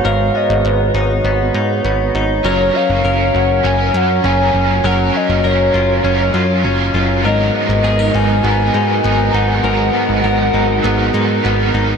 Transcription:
<<
  \new Staff \with { instrumentName = "Soft synth lead" } { \time 4/4 \key gis \dorian \tempo 4 = 100 eis''8 dis''8 b'4 r2 | cis''8 eis''4 fis''8 gis''8 fis''8 gis''4 | fis''8 dis''8 cis''2 r4 | dis''8 dis''4 gis''2 fis''8~ |
fis''2.~ fis''8 r8 | }
  \new Staff \with { instrumentName = "Clean electric guitar" } { \time 4/4 \key gis \dorian <gis, b dis' ais'>8 b4 dis'8 b8 dis'8 b8 dis'8 | <fis ais'>8 cis'8 ais'4 cis'4 cis'4 | <fis ais'>8 cis'8 ais'8 eis'8 cis'8 eis'8 cis'8 eis'8 | <gis, ais'>8 b8 gis'16 ais'16 dis'8 b8 dis'8 b8 dis'8 |
<gis, ais'>8 b8 ais'8 dis'8 b8 dis'8 b8 dis'8 | }
  \new Staff \with { instrumentName = "Overdriven electric guitar" } { \time 4/4 \key gis \dorian r1 | <fis cis' eis' ais'>8 <cis' ais'>4. <fis cis' ais'>4 <fis cis' eis' ais'>4 | <fis cis' ais'>8 <cis' eis' ais'>4. <fis cis' eis' ais'>4 <fis cis' eis' ais'>4 | <gis, dis fis b dis' ais'>2 <fis b dis' ais'>4 <fis b dis' ais'>4 |
<gis, dis fis b dis' ais'>2 <fis b dis' ais'>4 <fis b dis' ais'>4 | }
  \new Staff \with { instrumentName = "French horn section" } { \time 4/4 \key gis \dorian << { <gis fis'>1 | <fis cis'>1~ | <fis cis'>1 | <gis fis' ais'>1~ |
<gis fis' ais'>1 | } \\ { <b cis''>1~ | <b cis''>1~ | <b cis''>1 | b1~ |
b1 | } >> }
  \new Staff \with { instrumentName = "Analog synth bass" } { \clef bass \time 4/4 \key gis \dorian gis,,8 r16 gis,,16 gis,,8 gis,,8 gis,,8 gis,8 gis,,8 gis,,8 | fis,,8 r16 fis,,16 fis,,8 fis,,8 fis,,8 fis,8 fis,,8 fis,,8 | fis,,8 r16 fis,,16 fis,,8 fis,,8 fis,,8 fis,8 fis,,8 fis,,8 | gis,,8 r16 gis,,16 gis,,8 gis,,8 gis,,8 gis,8 gis,,8 gis,,8 |
gis,,8 r16 gis,,16 gis,,8 gis,,8 gis,,8 gis,8 gis,,8 gis,,8 | }
>>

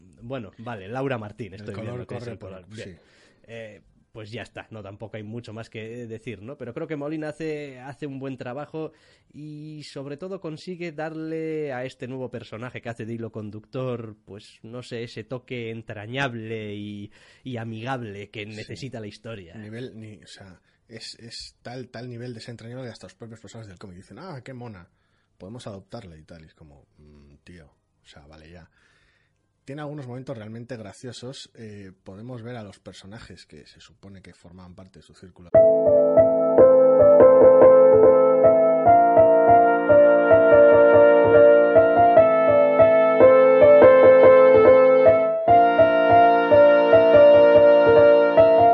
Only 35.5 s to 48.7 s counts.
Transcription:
<<
  \new Staff \with { instrumentName = "Grand piano" } { \time 4/4 \key a \phrygian \tempo 4 = 145 e''8. d''8. e''4 c''4 d''8 | c''8 c''8 c''8. a'16 c''4 e''4 | f''8. e''8. f''4 d''4 e''8 | d''8 d''8 d''8. bes'16 d''4 e''8 f''8 |
e''8. d''8. e''4 c''4 d''8 | c''8 c''8 c''8. a'16 c''4 e''4 | f''8. e''8. f''4 d''4 e''8 | d''8 d''8 d''8. bes'16 d''4 e''8 f''8 | }
  \new Staff \with { instrumentName = "Woodwind section" } { \time 4/4 \key a \phrygian <e a c' a'>1~ | <e a c' a'>1 | <f bes d' bes'>1~ | <f bes d' bes'>1 |
<e a c' a'>1~ | <e a c' a'>1 | <f bes d' bes'>1~ | <f bes d' bes'>1 | }
>>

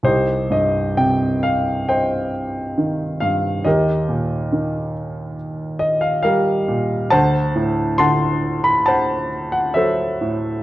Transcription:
<<
  \new Staff \with { instrumentName = "Grand piano" } { \time 4/4 \key c \minor \tempo 4 = 68 << { c''8 ees''8 g''8 f''8 g''4. f''8 | ees''4. r4 ees''16 f''16 f''4 | a''4 c'''8. b''16 a''8. fis''16 e''4 | } \\ { <ees' g'>2 <c'' ees''>2 | <g' bes'>2 r4 bes'4 | <c'' fis''>4 <fis'' a''>4 <c'' fis''>4 <a' c''>4 | } >> }
  \new Staff \with { instrumentName = "Grand piano" } { \clef bass \time 4/4 \key c \minor c,8 g,8 c2 ees8 g,8 | ees,8 bes,8 ees2 g8 bes,8 | d,8 a,8 d2 fis8 a,8 | }
>>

